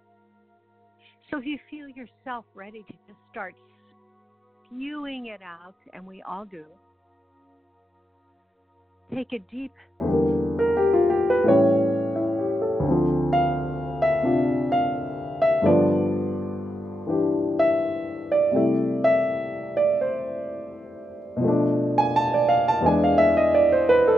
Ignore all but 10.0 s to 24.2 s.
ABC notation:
X:1
M:4/4
L:1/16
Q:"Swing" 1/4=85
K:Gmix
V:1 name="Grand piano"
z3 _B G F G =B ^c2 z2 (3E2 G2 A2 | z2 f4 e4 f4 e2 | d6 z4 e4 d2- | d2 e4 d2 c6 z2 |
z3 ^g a d f a g f e ^d =d c B A |]
V:2 name="Grand piano" clef=bass
[E,,D,G,_B,]8 [A,,E,G,^C]8 | [D,,D,F,C]8 [C,DF]8 | [G,,D,F,B,]8 [E,DG]8 | [C,G,A,E]16 |
[B,,F,A,D]8 [E,,E,^G,D]8 |]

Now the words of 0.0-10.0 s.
So if you feel yourself ready to just start spewing it out, and we all do, Take a deep,